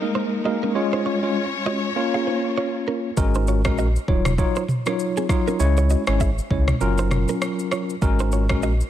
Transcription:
Already playing: string section G#3 A#3 D#4 A#4
0.02 tine electric piano G#3 A#3 D#4 A#4
0.15 clean electric guitar D#4 C5
0.45 tine electric piano G#3 A#3 D#4 A#4, clean electric guitar F#4 D#5
0.63 clean electric guitar C#4 A#4
0.75 tine electric piano G#3 C#4 F4 C#5, string section C#4 F4 C#5
0.93 clean electric guitar D#4 C5
1.06 clean electric guitar F4 C#5
1.23 tine electric piano G#3 C#4 F4 C#5
1.66 tine electric piano G#3 C#4 F4 C#5, clean electric guitar F#4 D#5
1.96 tine electric piano A#3 C#4 F4 C#5, string section A#3 F4
2.14 clean electric guitar G#4 F5
2.27 clean electric guitar D#4 C5
2.58 clean electric guitar F4 C#5
2.88 clean electric guitar C#4 A#4
3.17 sub bass G#1, tine electric piano G#3 C#4 F#4 A#4, kick, shaker
3.34 clean electric guitar D#4 C5, shaker
3.47 clean electric guitar F4 C#5, shaker
3.65 sub bass A#1, tine electric piano G#3 C#4 F#4 A#4, kick, cross-stick, shaker
3.78 clean electric guitar F#4 D#5, shaker
3.96 shaker
4.08 sub bass D#1, tine electric piano F#3 D#4 F4 C#5, kick
4.25 cross-stick, mid tom, shaker
4.38 tine electric piano F#3 D#4 F4 C#5, kick, shaker
4.55 clean electric guitar D#4 C5, shaker
4.68 mid tom, shaker
4.86 tine electric piano F#3 D#4 F4 C#5, clean electric guitar C#4 A#4, cross-stick, shaker
4.99 shaker
5.17 clean electric guitar C4 G#4, shaker
5.29 tine electric piano F#3 D#4 F4 C#5, kick, cross-stick, shaker
5.47 clean electric guitar C#4 A#4, shaker
5.59 sub bass C#2, tine electric piano G#3 C#4 E4 C#5, shaker
5.77 clean electric guitar E4 C#5, shaker
5.90 clean electric guitar F#4 D#5, shaker
6.07 sub bass G#1, tine electric piano G#3 C#4 E4 C#5, cross-stick, shaker
6.20 clean electric guitar G#4 E5, kick, shaker
6.38 shaker
6.50 sub bass C#2, tine electric piano G#3 C#4 E4 C#5, kick
6.68 cross-stick, mid tom, shaker
6.81 sub bass F#1, tine electric piano F#3 C#4 F4 A#4, shaker
6.98 clean electric guitar D#4 C5, shaker
7.11 cross-stick, mid tom, shaker
7.28 clean electric guitar C#4 A#4, shaker
7.42 cross-stick, shaker
7.59 shaker
7.72 clean electric guitar F4 C#5, cross-stick, shaker
7.90 shaker
8.02 sub bass G#1, tine electric piano G#3 C#4 F#4 A#4, kick, shaker
8.19 clean electric guitar D#4 C5, shaker
8.32 clean electric guitar F4 C#5, shaker
8.49 sub bass A#1, tine electric piano G#3 C#4 F#4 A#4, kick, cross-stick, shaker
8.62 clean electric guitar F#4 D#5, shaker
8.81 shaker

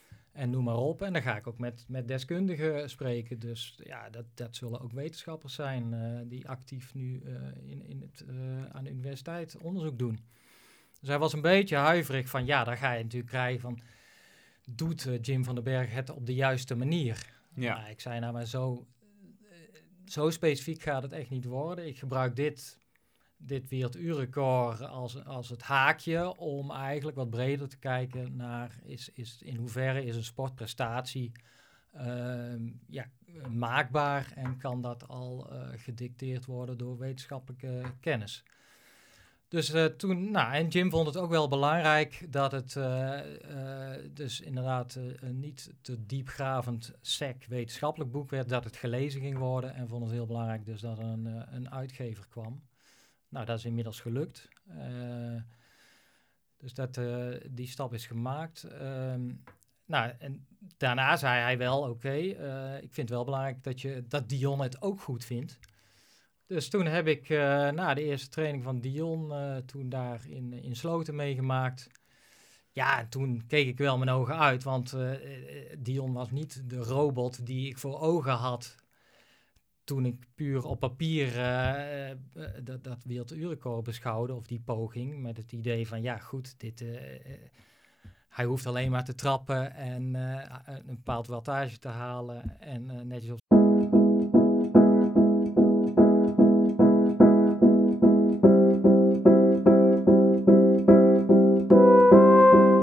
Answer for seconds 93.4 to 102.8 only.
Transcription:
93.51 upright piano G#3 B3 E4
93.92 upright piano G#3 B3 E4
94.34 upright piano G#3 B3 E4
94.74 upright piano G#3 B3 E4
95.15 upright piano G#3 B3 E4
95.56 upright piano G#3 B3 E4
95.97 upright piano G#3 B3 E4
96.38 upright piano G#3 B3 E4
96.79 upright piano G#3 B3 E4
97.20 upright piano G#3 B3 E4
97.61 upright piano G#3 B3 E4
98.02 upright piano G#3 B3 E4
98.43 upright piano G3 C4 E4
98.84 upright piano G3 C4 E4
99.25 upright piano G3 C4 E4
99.66 upright piano G3 C4 E4
100.07 upright piano G3 C4 E4
100.47 upright piano G3 C4 E4
100.88 upright piano G3 C4 E4
101.29 upright piano G3 C4 E4
101.70 upright piano G3 C4 E4, flugelhorn B4
102.11 upright piano G3 C4 E4, flugelhorn C5
102.52 upright piano G3 C4 E4

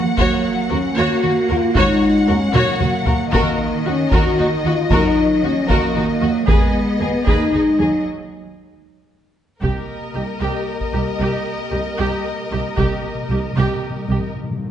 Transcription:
Already playing: cello section F3, french horn section A#3, violin section F#5
0.17 double bass section D#2, cello section F#3, french horn section A#3, viola section F#4, violin section C#5, taiko
0.70 double bass section D#2, french horn section C#4, viola section F#4, violin section A#4
0.96 double bass section D#2, cello section A#3, viola section F#4, french horn section F#4, violin section C#5
1.22 double bass section D#2, viola section F#4, violin section F#4
1.49 double bass section D#2, french horn section F4, viola section F#4, violin section A#4
1.75 double bass section D#2, cello section G#3, french horn section D#4, viola section F#4, violin section C#5 F#5, taiko
2.28 double bass section D#2, french horn section C#4, viola section F#4, violin section A#4
2.53 double bass section D#2, cello section F#3, french horn section A#3, viola section F#4, violin section C#5, taiko mid
2.80 double bass section D#2, viola section F#4, violin section F#4, taiko mid
3.06 double bass section D#2, viola section F#4, violin section A#4, taiko low
3.32 double bass section D#2, cello section D#3, french horn section A#3, viola section F#4, violin section A#4 D#5, taiko
3.85 double bass section D#2, french horn section C#4, viola section F#4, violin section F#4
4.11 double bass section D#2, viola section F#4, french horn section F#4, violin section A#4, taiko
4.38 double bass section D#2, violin section D#4, viola section F#4
4.64 double bass section D#2, french horn section F4, violin section F#4, viola section F#4
4.90 double bass section D#2, cello section F#3, french horn section D#4, viola section F#4, violin section A#4, taiko
5.43 double bass section D#2, french horn section C#4, violin section F#4, viola section F#4
5.68 double bass section D#2, cello section F3, french horn section A#3, viola section F#4, violin section A#4, taiko
5.95 double bass section D#2, cello section D#3, violin section D#4, viola section F#4
6.21 double bass section D#2, cello section F#3, viola section F#4, violin section F#4
6.47 double bass section D#2, french horn section G#3, cello section B3, viola section G#4, violin section B4 D#5, taiko
7.00 double bass section D#2, french horn section B3, viola section G#4, violin section G#4
7.25 double bass section D#2, cello section A#3, french horn section D#4, viola section G#4, violin section B4, taiko
7.52 double bass section D#2, cello section G#3, violin section D#4, viola section G#4
7.79 double bass section D#2, cello section F#3, viola section G#4, violin section G#4
9.62 cello section C2, double bass section C2, french horn section A#3 G4, viola section G4, violin section A#4 D#5, taiko
10.14 cello section C2, double bass section C2, viola section G4
10.40 double bass section C2, cello section C2, viola section G4
10.80 taiko
10.93 double bass section C2, cello section C2, viola section G4
11.19 double bass section C2, cello section C2, viola section G4
11.71 double bass section C2, cello section C2, viola section G4
11.97 double bass section C2, cello section C2, viola section G4
12.51 double bass section C2, cello section C2, viola section G4
12.77 double bass section C2, cello section C2, timpani C3, viola section G4, taiko
12.93 timpani C3
13.01 timpani C3
13.08 timpani C3
13.15 timpani C3
13.23 timpani C3
13.30 double bass section C2, cello section C2, timpani C3, viola section G4
13.39 timpani C3
13.46 timpani C3
13.53 double bass section C2, timpani C3
13.57 cello section C2, viola section G4
13.68 timpani C3
13.75 timpani C3
13.82 timpani C3
13.90 timpani C3
13.98 timpani C3
14.05 cello section C2, double bass section C2, timpani C3
14.10 timpani C3, viola section G4
14.20 timpani C3
14.27 timpani C3
14.35 timpani C3, cymbal swell
14.43 timpani C3
14.51 timpani C3
14.57 timpani C3
14.65 timpani C3

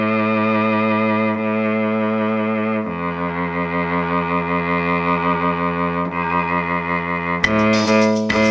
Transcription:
Already playing: cello A2
2.87 cello F2
7.44 cello A2, kick, cabasa, claves
7.59 cabasa
7.73 open hi-hat
7.87 cello A2, cabasa
8.01 cabasa
8.16 cabasa
8.30 cello A2, kick, open hi-hat, claves
8.44 cabasa
8.46 cabasa

